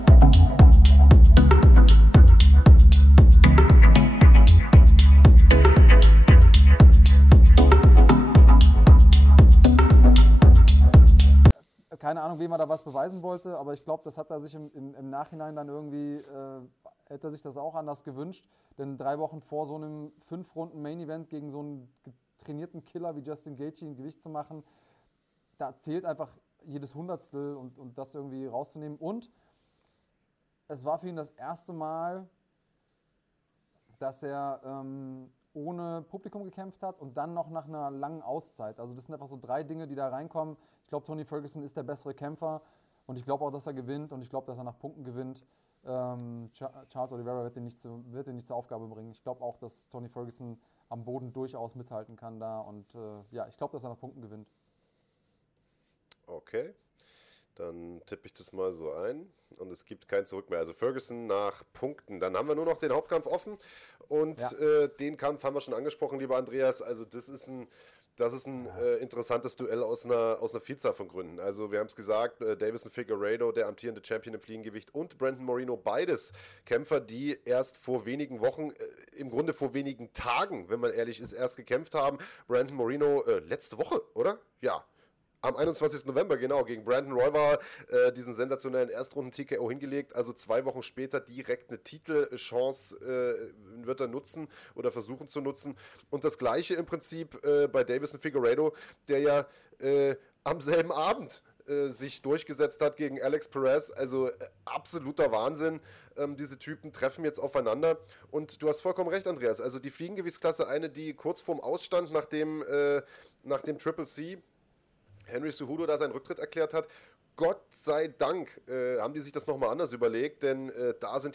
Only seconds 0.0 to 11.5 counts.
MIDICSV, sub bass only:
0, 0, Header, 1, 2, 480
1, 0, Start_track
1, 0, Key_signature, 4, "minor"
1, 0, Tempo, 517241
1, 550, Time_signature, 4, 2, 24, 8
1, 10679, End_track
2, 0, Start_track
2, 0, Title_t, "Sub bass"
2, 0, Program_c, 0, 38
2, 309, Note_on_c, 0, 40, 91
2, 402, Note_off_c, 0, 40, 0
2, 550, Note_on_c, 0, 37, 104
2, 1458, Note_off_c, 0, 37, 0
2, 1750, Note_on_c, 0, 32, 101
2, 1925, Note_off_c, 0, 32, 0
2, 1990, Note_on_c, 0, 40, 89
2, 2165, Note_off_c, 0, 40, 0
2, 2229, Note_on_c, 0, 37, 80
2, 2405, Note_off_c, 0, 37, 0
2, 2470, Note_on_c, 0, 37, 105
2, 3378, Note_off_c, 0, 37, 0
2, 4150, Note_on_c, 0, 40, 93
2, 4243, Note_off_c, 0, 40, 0
2, 4390, Note_on_c, 0, 37, 102
2, 5298, Note_off_c, 0, 37, 0
2, 5590, Note_on_c, 0, 32, 101
2, 5765, Note_off_c, 0, 32, 0
2, 5830, Note_on_c, 0, 40, 89
2, 6005, Note_off_c, 0, 40, 0
2, 6070, Note_on_c, 0, 37, 79
2, 6245, Note_off_c, 0, 37, 0
2, 6310, Note_on_c, 0, 37, 101
2, 7218, Note_off_c, 0, 37, 0
2, 7990, Note_on_c, 0, 37, 87
2, 8082, Note_off_c, 0, 37, 0
2, 8122, Note_on_c, 0, 32, 101
2, 8198, Note_off_c, 0, 32, 0
2, 8230, Note_on_c, 0, 37, 101
2, 9138, Note_off_c, 0, 37, 0
2, 9430, Note_on_c, 0, 32, 104
2, 9605, Note_off_c, 0, 32, 0
2, 9670, Note_on_c, 0, 40, 84
2, 9845, Note_off_c, 0, 40, 0
2, 9910, Note_on_c, 0, 37, 81
2, 10085, Note_off_c, 0, 37, 0
2, 10150, Note_on_c, 0, 37, 104
2, 10679, Note_off_c, 0, 37, 0
2, 10679, End_track
0, 0, End_of_file